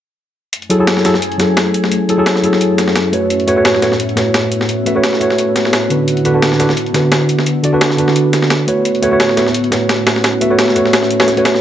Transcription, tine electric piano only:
0.70 0.77 F#3 medium
0.70 0.77 E4 medium
0.70 0.78 G#4 medium
0.70 0.78 A4 medium
0.79 1.03 F#3 medium
0.79 1.03 E4 medium
0.79 1.03 G#4 medium
0.79 1.03 A4 medium
1.04 1.15 F#3 medium
1.04 1.15 E4 medium
1.04 1.15 G#4 medium
1.04 1.15 A4 medium
1.38 2.06 F#3 medium
1.38 2.07 E4 medium
1.38 2.07 G#4 medium
1.38 2.08 A4 medium
2.08 2.16 F#3 medium
2.08 2.16 E4 medium
2.08 2.16 G#4 medium
2.08 2.17 A4 medium
2.18 2.41 F#3 medium
2.18 2.42 E4 medium
2.18 2.42 G#4 medium
2.18 2.42 A4 medium
2.42 3.10 F#3 medium
2.42 3.11 E4 medium
2.42 3.11 G#4 medium
2.42 3.12 A4 medium
3.12 3.46 A3 medium
3.12 3.46 F#4 medium
3.12 3.46 B4 medium
3.12 3.46 C#5 medium
3.47 3.55 A3 medium
3.47 3.55 F#4 medium
3.47 3.55 B4 medium
3.47 3.55 C#5 medium
3.56 3.80 A3 medium
3.56 3.80 F#4 medium
3.56 3.81 B4 medium
3.56 3.81 C#5 medium
3.82 3.92 A3 medium
3.82 3.92 F#4 medium
3.82 3.93 B4 medium
3.82 3.93 C#5 medium
4.16 4.84 A3 medium
4.16 4.84 F#4 medium
4.16 4.85 B4 medium
4.16 4.85 C#5 medium
4.86 4.93 A3 medium
4.86 4.93 F#4 medium
4.86 4.94 B4 medium
4.86 4.94 E5 medium
4.95 5.19 A3 medium
4.95 5.19 F#4 medium
4.95 5.19 B4 medium
4.95 5.20 C#5 medium
5.20 5.88 A3 medium
5.20 5.88 F#4 medium
5.20 5.89 B4 medium
5.20 5.89 C#5 medium
5.90 6.23 D3 medium
5.90 6.23 D4 medium
5.90 6.24 F#4 medium
5.90 6.24 B4 medium
6.24 6.32 D3 medium
6.24 6.32 D4 medium
6.24 6.32 F#4 medium
6.24 6.33 B4 medium
6.34 6.58 D3 medium
6.34 6.58 D4 medium
6.34 6.58 F#4 medium
6.34 6.58 B4 medium
6.59 6.70 D3 medium
6.59 6.70 D4 medium
6.59 6.70 F#4 medium
6.59 6.70 B4 medium
6.93 7.61 D3 medium
6.93 7.62 D4 medium
6.93 7.62 F#4 medium
6.93 7.63 B4 medium
7.63 7.71 D3 medium
7.63 7.71 D4 medium
7.63 7.71 F#4 medium
7.63 7.72 D5 medium
7.73 7.96 D3 medium
7.73 7.97 D4 medium
7.73 7.97 F#4 medium
7.73 7.97 B4 medium
7.97 8.65 D3 medium
7.97 8.66 D4 medium
7.97 8.66 F#4 medium
7.97 8.67 B4 medium
8.67 9.00 A3 medium
8.67 9.01 F#4 medium
8.67 9.01 B4 medium
8.67 9.01 C#5 medium
9.02 9.09 A3 medium
9.02 9.10 F#4 medium
9.02 9.10 B4 medium
9.02 9.10 C#5 loud
9.11 9.35 A3 medium
9.11 9.35 F#4 medium
9.11 9.36 B4 medium
9.11 9.36 C#5 medium
9.37 9.47 A3 medium
9.37 9.47 F#4 medium
9.37 9.48 B4 medium
9.37 9.48 C#5 medium
9.71 10.39 A3 medium
9.71 10.39 F#4 medium
9.71 10.40 B4 medium
9.71 10.40 C#5 medium
10.41 10.48 A3 medium
10.41 10.48 F#4 medium
10.41 10.49 B4 medium
10.41 10.49 E5 medium
10.50 10.74 A3 medium
10.50 10.74 F#4 medium
10.50 10.74 B4 medium
10.50 10.75 C#5 medium
10.75 11.18 A3 medium
10.75 11.18 F#4 medium
10.75 11.19 B4 medium
10.75 11.19 C#5 medium
11.19 11.29 A3 medium
11.19 11.29 F#4 medium
11.19 11.29 B4 medium
11.19 11.29 C#5 medium
11.37 11.61 A3 medium
11.37 11.61 F#4 medium
11.37 11.61 B4 medium
11.37 11.61 C#5 loud

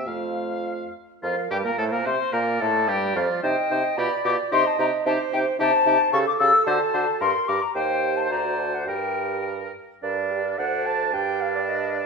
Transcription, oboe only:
0.07 0.94 F5 medium
1.23 1.35 F4 medium
1.51 1.57 G4 medium
1.65 1.77 A#4 medium
1.78 1.84 A4 medium
1.92 2.07 A#4 medium
2.06 2.34 C5 medium
2.33 2.63 A#4 medium
2.61 2.90 A4 medium
2.88 3.18 G4 medium
3.17 3.43 F4 medium
3.43 3.56 C5 medium
3.71 3.83 C5 medium
3.98 4.10 G4 medium
4.25 4.37 G4 medium
4.52 4.64 G4 medium
4.79 4.91 G4 medium
5.06 5.18 G4 medium
5.33 5.45 G4 medium
5.60 5.72 G4 medium
5.87 5.99 G4 medium
6.13 6.25 A4 medium
6.40 6.52 A4 medium
6.67 6.79 C5 medium
6.94 7.06 C5 medium
7.21 7.33 A#4 medium
7.48 7.60 A#4 medium
7.76 8.27 C5 medium
8.32 8.87 C5 medium
8.88 9.73 A#4 medium
10.03 10.55 D4 medium
10.58 11.13 D4 medium
11.14 12.05 D4 medium

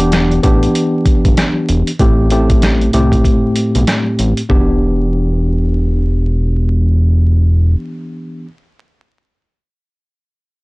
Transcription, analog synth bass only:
0.00 0.39 E1 loud
0.44 0.68 A1 medium
1.25 1.35 G1 medium
1.69 1.83 E1 medium
2.00 2.89 A1 loud
2.94 3.18 C2 medium
3.75 3.85 B1 loud
4.19 4.34 A1 medium
4.50 7.76 E1 loud

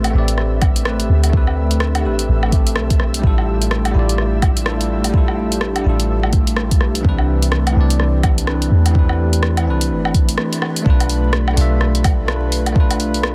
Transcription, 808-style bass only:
0.00 0.13 A1 medium
0.14 1.08 A1 medium
1.09 2.06 D2 medium
2.05 2.27 A1 medium
2.29 2.78 A1 medium
2.76 3.23 B1 medium
3.24 3.94 A1 loud
3.95 5.84 A1 medium
5.86 6.73 A1 medium
6.72 7.03 B1 medium
7.05 7.75 C2 loud
7.76 8.70 C2 medium
8.71 9.68 E2 medium
9.66 9.92 C2 loud
9.90 10.37 G1 medium
10.86 11.56 B1 loud
11.57 13.34 B1 medium

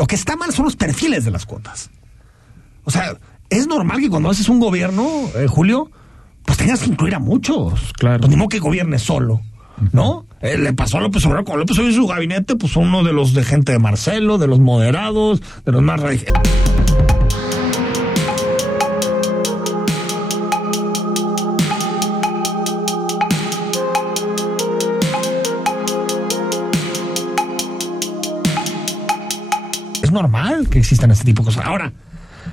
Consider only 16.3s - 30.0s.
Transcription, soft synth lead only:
16.88 17.28 C5 loud
17.31 17.75 G#4 medium
17.73 18.18 A#4 medium
18.16 18.61 C5 loud
18.59 19.02 C#5 loud
19.02 19.42 C5 loud
19.45 19.52 A#4 medium
19.60 19.68 A#4 medium
19.66 20.52 G#4 medium
23.74 24.13 C5 loud
24.17 24.61 G#4 medium
24.59 25.04 A#4 medium
25.02 25.44 C5 loud
25.45 25.54 A#4 loud
25.66 26.32 G#4 medium
26.30 26.53 A#4 medium
26.51 27.37 G#4 medium

